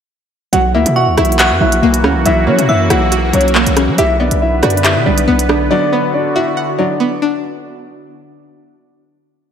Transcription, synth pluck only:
0.53 F#3
0.75 A#3
1.17 E4
1.39 F#4
1.61 F#3
1.83 A#3
2.04 C#4
2.26 F#3
2.47 A#3
2.90 E4
3.12 F#4
3.33 F#3
3.55 A#3
3.76 C#4
3.98 G4
4.20 B3
4.63 F#4
4.84 G4
5.06 G3
5.28 B3
5.49 D4
5.71 F#3
5.93 B3
6.36 F#4
6.57 F#5
6.79 F#3
7.00 B3
7.22 D4

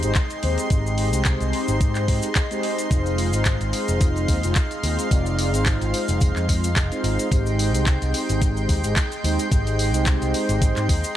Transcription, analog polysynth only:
0.03 G#3 C4 D#4 G4 C5
0.42 G#3 C4 D#4 G4 C5
0.70 G#3 C4 D#4 G4 D#5
1.12 G#3 C4 D#4 G4 C5
2.08 G#3 C4 D#4 G4 C5
2.50 G#3 C4 D#4 G4 C5
2.90 G#3 C4 D#4 F4 C5
3.33 G#3 C4 D#4 F4 C5
4.43 G#3 C4 D#4 F4 C5
4.83 G#3 C4 D#4 F4 C5
5.10 G#3 C4 D#4 F4 D5
5.52 G#3 C4 D#4 F4 C5
6.48 G#3 C4 D#4 F4 C5
6.91 G#3 C4 D#4 F4 C5
7.31 G#3 C4 D#4 G4 C5
7.73 G#3 C4 D#4 G4 C5
8.84 G#3 C4 D#4 G4 C5
9.23 G#3 C4 D#4 G4 C5
9.51 G#3 C4 D#4 G4 D#5
9.93 G#3 C4 D#4 G4 C5

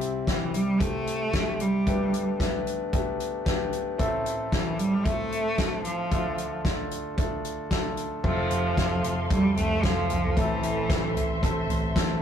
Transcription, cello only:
0.28 E3
0.54 G3
0.80 A3
1.61 G3
4.52 E3
4.78 G3
5.05 A3
5.84 F3
8.24 F3
9.30 G3
9.56 A3
9.83 F3
10.37 E3

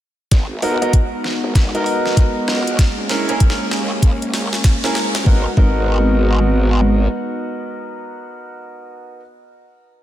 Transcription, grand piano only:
0.62 B3 D#4 F#4 A#4
0.82 B3 D#4 F#4 A#4
1.75 B3 D#4 F#4 A#4
3.10 C#4 E4 G#4 A#4
3.29 C#4 E4 G#4 A#4
4.84 C#4 E4 G#4 A#4
5.26 B3 D#4 F#4 A#4
5.57 B3 D#4 F#4 A#4

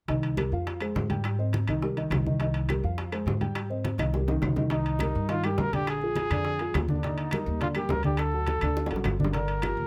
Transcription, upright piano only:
0.08 D#3 D#4 D#5
0.37 G3 G4 A#4
0.52 F3 F4 F5
0.81 G#3 G#4 C5
1.09 G3 G4 G5
1.39 C4 C5 D#5
1.68 D#3 D#4 D#5
1.83 G3 G4 A#4
1.97 D#3 D#4 D#5
2.26 D#3 D#4 D#5
2.41 D#3 D#4 D#5
2.69 G3 G4 A#4
2.84 F3 F4 F5
3.12 G#3 G#4 C5
3.41 G3 G4 G5
3.70 C4 C5 D#5
3.98 D#3 D#4 D#5
4.14 G3 G4 A#4
4.28 D#3 D#4 D#5
4.57 D#3 D#4 D#5
4.71 D#3 D#4 D#5
5.01 G3 G4 A#4
5.29 D#3 D#4 D#5
5.45 G3 G4 A#4
5.74 D3 D4 D5
6.03 F3 F4 G#4
6.31 D3 D4 D5
6.60 F3 F4 G#4
6.89 D3 D4 D5
7.04 D3 D4 D5
7.33 G3 G4 A#4
7.61 D3 D4 D5
7.76 G3 G4 A#4
8.04 D3 D4 D5
8.34 F#3 F#4 A4
8.63 D3 D4 D5
8.91 F#3 F#4 A4
9.19 D3 D4 D5
9.34 D3 D4 D5
9.62 F3 F4 G4

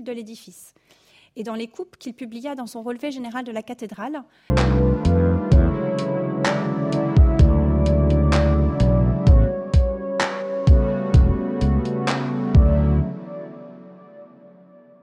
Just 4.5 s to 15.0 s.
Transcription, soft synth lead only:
Already playing: C5
4.59 B4
5.52 C#5
6.46 D5
7.18 E5
7.40 D5
9.28 C#5
12.55 D5

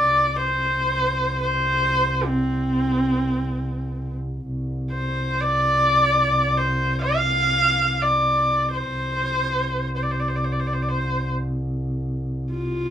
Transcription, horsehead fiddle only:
Already playing: D5
0.36 C5
1.41 C5
2.26 C4
4.91 C5
5.41 D5
6.57 C5
7.02 F5
8.02 D5
8.72 C5
9.96 C5
10.03 D5
10.11 C5
10.20 D5
10.28 C5
10.36 D5
10.44 C5
10.52 D5
10.60 C5
10.67 D5
10.73 C5
10.82 D5
10.89 C5
12.51 F4

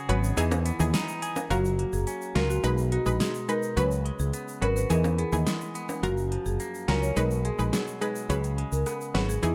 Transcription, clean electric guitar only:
Already playing: C#3 F#4 G#4
0.09 B3
0.37 E3
0.66 B3
0.94 D#4
1.22 G#4
1.51 F#3
1.79 A#3
2.07 C#4
2.35 F4
2.64 B2
2.92 D#4
3.20 G#3
3.49 D#4
3.77 C#3
4.05 G#3
4.34 B3
4.62 F#4
4.90 E3
5.18 B3
5.47 G#3
5.75 B3
6.03 F#2
6.32 F3
6.60 A#3
6.88 C#4
7.17 B2
7.45 G#3
7.73 F#3
8.02 G#3
8.30 C#3
8.58 G#3
8.86 B3
9.15 F#4
9.43 E3

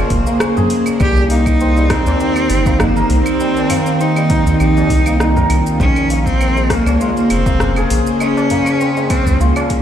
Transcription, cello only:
Already playing: A#3
1.01 G4
1.31 D#4
1.91 C4
2.81 A#3
3.21 C4
4.01 D#4
4.61 D#4
5.81 C#4
6.26 C4
6.70 A#3
7.01 G#3
7.16 A#3
7.30 C4
8.21 C#4
9.10 C4
9.40 A#3

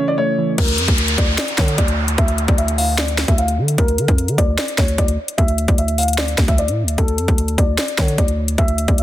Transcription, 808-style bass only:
0.58 D2
0.78 F2
0.88 D2
1.18 D2
1.58 D3
1.78 D2
2.18 D2
2.48 D2
3.28 D2
3.58 D3
3.78 D2
3.98 D3
4.08 F2
4.28 D3
4.38 D2
4.78 D2
4.98 D2
5.38 D2
5.68 D2
6.38 D2
6.68 A2
6.83 D2
6.98 D2
7.18 F2
7.28 D2
7.58 D2
7.98 D3
8.18 D2
8.58 D2
8.88 D2

